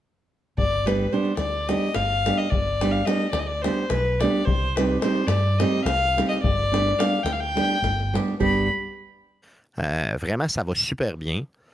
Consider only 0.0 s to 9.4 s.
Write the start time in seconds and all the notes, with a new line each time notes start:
0.57 G1 D5, davul low
0.86 G3 B3 D4 G4 B4, davul high
1.12 G3 B3 D4 G4 C5
1.25 davul high
1.37 D2 D5, davul high
1.68 G3 B3 D4 G4 D#5, davul high
1.94 G1 F5, davul high
2.26 G3 B3 D4 G4, davul high
2.37 D#5
2.50 G1 D5, davul low
2.81 G3 B3 D4 G4, davul high
2.92 F5
3.05 G3 B3 D4 G4 D#5, davul high
3.20 davul high
3.31 D2 D5, davul high
3.39 D#5
3.47 D5
3.62 G3 B3 D4 G4 C5, davul high
3.89 B1 B4, davul high
4.20 G3 B3 D4 G4 D5, davul high
4.45 C2 C5, davul low
4.76 G3 C4 D#4 G4 B4, davul high
5.01 G3 C4 C5, davul high
5.05 D#4 G4
5.15 davul high
5.27 G2 D5, davul high
5.59 G3 C4 D#4 G4 D#5, davul high
5.84 C2 F5, davul high
6.17 G3 C4 D#4 G4, davul high
6.29 D#5
6.42 G1 D5, davul low
6.59 davul high
6.72 G3 B3 D4 G4, davul high
6.87 davul high
6.99 G3 B3 D4 G4 F5, davul high
7.23 D2 G5, davul high
7.32 F5
7.41 G5
7.55 G3 B3 D4 G4, davul high
7.71 davul high
7.82 G1, davul high, davul low
8.00 davul high
8.13 G3 B3 D4 G4, davul high
8.28 davul high
8.40 G1 G3 B3 D4 G4 B5, davul low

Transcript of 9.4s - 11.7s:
Euh, vraiment, ça va super bien.